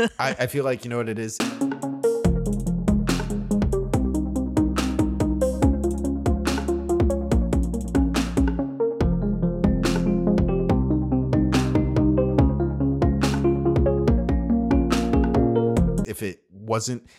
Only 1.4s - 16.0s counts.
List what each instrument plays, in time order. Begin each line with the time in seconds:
Already playing: synth pluck C#4
1.40 synth pluck A#3, snare, closed hi-hat
1.61 synth pluck C#4, closed hi-hat
1.72 cross-stick
1.82 synth pluck C#4, closed hi-hat
2.03 synth pluck A#4, open hi-hat
2.25 808-style bass F1, synth pluck F3, kick, closed hi-hat
2.46 synth pluck G#3, closed hi-hat
2.53 closed hi-hat
2.60 closed hi-hat
2.66 synth pluck F3, closed hi-hat
2.88 808-style bass F1, synth pluck G#3, kick, closed hi-hat
3.08 synth pluck F3, snare, clap, closed hi-hat
3.20 cross-stick
3.30 synth pluck G#3, closed hi-hat
3.51 synth pluck G#3, closed hi-hat
3.62 808-style bass F1, kick
3.72 synth pluck G4, closed hi-hat
3.93 808-style bass C2, synth pluck C4, kick, closed hi-hat
4.14 synth pluck D#4, closed hi-hat
4.36 synth pluck C4, closed hi-hat
4.57 808-style bass C2, synth pluck D#4, kick, closed hi-hat
4.77 synth pluck C4, snare, clap, closed hi-hat
4.99 808-style bass C2, synth pluck D#4, kick, closed hi-hat
5.20 808-style bass C2, synth pluck D#4, kick, closed hi-hat
5.41 synth pluck C5, open hi-hat
5.62 808-style bass C#2, synth pluck C#4, kick, closed hi-hat
5.84 synth pluck F4, closed hi-hat
5.91 closed hi-hat
5.98 closed hi-hat
6.04 synth pluck C#4, closed hi-hat
6.26 808-style bass C#2, synth pluck F4, kick, closed hi-hat
6.46 synth pluck C#4, snare, clap, closed hi-hat
6.58 cross-stick
6.68 synth pluck F4, closed hi-hat
6.89 synth pluck F4, closed hi-hat
7.00 808-style bass C#2, kick
7.10 synth pluck C#5, closed hi-hat
7.32 808-style bass A#1, synth pluck A#3, kick, closed hi-hat
7.53 808-style bass A#1, synth pluck C#4, kick, closed hi-hat
7.63 closed hi-hat
7.74 808-style bass C2, synth pluck A#3, closed hi-hat
7.81 808-style bass A#1, closed hi-hat
7.88 closed hi-hat
7.95 808-style bass A#1, synth pluck C#4, kick, cross-stick, closed hi-hat
8.15 synth pluck A#3, snare, clap, closed hi-hat
8.37 808-style bass A#1, synth pluck C#4, kick, closed hi-hat
8.48 cross-stick
8.59 synth pluck C#4
8.80 synth pluck A#4
9.01 808-style bass F1, tine electric piano F3, synth pluck F3, kick
9.22 tine electric piano G#3, synth pluck G#3
9.43 synth pluck F3, tine electric piano F3
9.64 808-style bass F1, synth pluck G#3, tine electric piano C4, kick
9.84 synth pluck F3, tine electric piano F3, snare, clap
9.96 cross-stick
10.06 synth pluck G#3, tine electric piano F4
10.27 tine electric piano F3, synth pluck G#3
10.38 808-style bass F1, kick
10.49 tine electric piano G4, synth pluck G4
10.69 808-style bass C2, tine electric piano C3, synth pluck C4, kick
10.90 tine electric piano G3, synth pluck D#4
11.12 tine electric piano C3, synth pluck C4
11.33 808-style bass C2, tine electric piano C4, synth pluck D#4, kick
11.53 tine electric piano C3, synth pluck C4, snare, clap
11.75 808-style bass C2, synth pluck D#4, tine electric piano D#4, kick
11.96 808-style bass C2, tine electric piano C3, synth pluck D#4, kick
12.18 tine electric piano G4, synth pluck C5
12.38 808-style bass C#2, tine electric piano C#3, synth pluck C#4, kick
12.60 tine electric piano G#3, synth pluck F4
12.80 tine electric piano C#3, synth pluck C#4
13.02 808-style bass C#2, tine electric piano C#4, synth pluck F4, kick
13.22 tine electric piano C#3, synth pluck C#4, snare, clap
13.34 cross-stick
13.44 synth pluck F4, tine electric piano F4
13.65 tine electric piano C#3, synth pluck F4
13.76 808-style bass C#2, kick
13.86 tine electric piano G#4, synth pluck C#5
14.08 808-style bass A#1, tine electric piano A#3, synth pluck A#3, kick
14.29 808-style bass A#1, synth pluck C#4, tine electric piano C#4, kick
14.50 808-style bass C2, synth pluck A#3, tine electric piano A#3
14.60 808-style bass A#1
14.71 808-style bass A#1, synth pluck C#4, tine electric piano F4, kick, cross-stick
14.91 tine electric piano A#3, synth pluck A#3, snare, clap
15.13 808-style bass A#1, synth pluck C#4, tine electric piano G#4, kick
15.24 cross-stick
15.34 808-style bass A#2, tine electric piano A#3, synth pluck C#4, kick
15.56 tine electric piano A#4, synth pluck A#4
15.77 808-style bass F1, tine electric piano F3, synth pluck F3, kick, closed hi-hat
15.98 tine electric piano G#3, synth pluck G#3, closed hi-hat